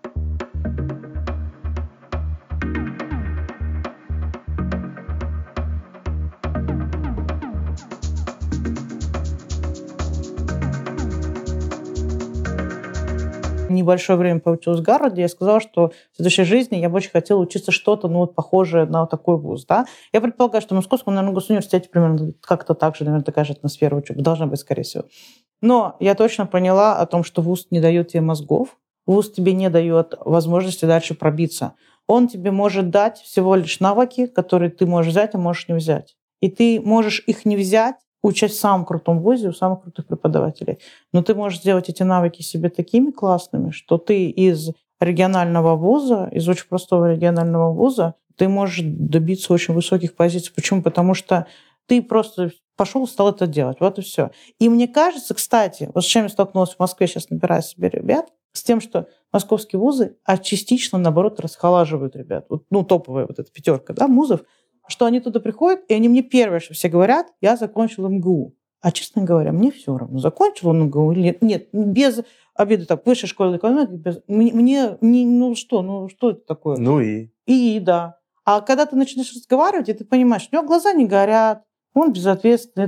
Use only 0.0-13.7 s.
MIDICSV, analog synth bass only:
0, 0, Header, 1, 2, 480
1, 0, Start_track
1, 0, Key_signature, -6, "minor"
1, 0, Tempo, 491803
1, 1832, Time_signature, 4, 2, 24, 8
1, 13361, End_track
2, 0, Start_track
2, 0, Title_t, "Analog synth bass"
2, 0, Program_c, 0, 38
2, 151, Note_on_c, 0, 39, 97
2, 352, Note_off_c, 0, 39, 0
2, 522, Note_on_c, 0, 39, 80
2, 612, Note_off_c, 0, 39, 0
2, 633, Note_on_c, 0, 39, 84
2, 833, Note_off_c, 0, 39, 0
2, 1112, Note_on_c, 0, 39, 82
2, 1219, Note_off_c, 0, 39, 0
2, 1241, Note_on_c, 0, 39, 76
2, 1435, Note_off_c, 0, 39, 0
2, 1592, Note_on_c, 0, 39, 90
2, 1792, Note_off_c, 0, 39, 0
2, 2072, Note_on_c, 0, 39, 97
2, 2272, Note_off_c, 0, 39, 0
2, 2442, Note_on_c, 0, 39, 76
2, 2532, Note_off_c, 0, 39, 0
2, 2552, Note_on_c, 0, 39, 83
2, 2752, Note_off_c, 0, 39, 0
2, 3031, Note_on_c, 0, 39, 83
2, 3138, Note_off_c, 0, 39, 0
2, 3163, Note_on_c, 0, 39, 79
2, 3355, Note_off_c, 0, 39, 0
2, 3512, Note_on_c, 0, 39, 92
2, 3713, Note_off_c, 0, 39, 0
2, 3992, Note_on_c, 0, 39, 100
2, 4192, Note_off_c, 0, 39, 0
2, 4361, Note_on_c, 0, 39, 81
2, 4452, Note_off_c, 0, 39, 0
2, 4472, Note_on_c, 0, 39, 84
2, 4672, Note_off_c, 0, 39, 0
2, 4952, Note_on_c, 0, 39, 84
2, 5059, Note_off_c, 0, 39, 0
2, 5082, Note_on_c, 0, 39, 78
2, 5275, Note_off_c, 0, 39, 0
2, 5432, Note_on_c, 0, 39, 88
2, 5632, Note_off_c, 0, 39, 0
2, 5911, Note_on_c, 0, 39, 100
2, 6112, Note_off_c, 0, 39, 0
2, 6281, Note_on_c, 0, 39, 79
2, 6372, Note_off_c, 0, 39, 0
2, 6391, Note_on_c, 0, 39, 84
2, 6871, Note_on_c, 0, 34, 86
2, 6886, Note_off_c, 0, 39, 0
2, 6978, Note_off_c, 0, 34, 0
2, 7001, Note_on_c, 0, 39, 89
2, 7195, Note_off_c, 0, 39, 0
2, 7351, Note_on_c, 0, 39, 83
2, 7552, Note_off_c, 0, 39, 0
2, 7831, Note_on_c, 0, 39, 103
2, 8032, Note_off_c, 0, 39, 0
2, 8201, Note_on_c, 0, 39, 81
2, 8292, Note_off_c, 0, 39, 0
2, 8311, Note_on_c, 0, 39, 85
2, 8512, Note_off_c, 0, 39, 0
2, 8791, Note_on_c, 0, 39, 87
2, 8898, Note_off_c, 0, 39, 0
2, 8920, Note_on_c, 0, 39, 82
2, 9114, Note_off_c, 0, 39, 0
2, 9271, Note_on_c, 0, 39, 87
2, 9472, Note_off_c, 0, 39, 0
2, 9751, Note_on_c, 0, 39, 101
2, 9952, Note_off_c, 0, 39, 0
2, 10121, Note_on_c, 0, 39, 80
2, 10212, Note_off_c, 0, 39, 0
2, 10232, Note_on_c, 0, 39, 82
2, 10432, Note_off_c, 0, 39, 0
2, 10712, Note_on_c, 0, 39, 86
2, 10819, Note_off_c, 0, 39, 0
2, 10842, Note_on_c, 0, 39, 79
2, 11035, Note_off_c, 0, 39, 0
2, 11192, Note_on_c, 0, 39, 93
2, 11392, Note_off_c, 0, 39, 0
2, 11672, Note_on_c, 0, 39, 100
2, 11872, Note_off_c, 0, 39, 0
2, 12043, Note_on_c, 0, 39, 81
2, 12132, Note_off_c, 0, 39, 0
2, 12152, Note_on_c, 0, 39, 83
2, 12352, Note_off_c, 0, 39, 0
2, 12632, Note_on_c, 0, 39, 86
2, 12739, Note_off_c, 0, 39, 0
2, 12763, Note_on_c, 0, 39, 83
2, 12955, Note_off_c, 0, 39, 0
2, 13111, Note_on_c, 0, 39, 90
2, 13312, Note_off_c, 0, 39, 0
2, 13361, End_track
0, 0, End_of_file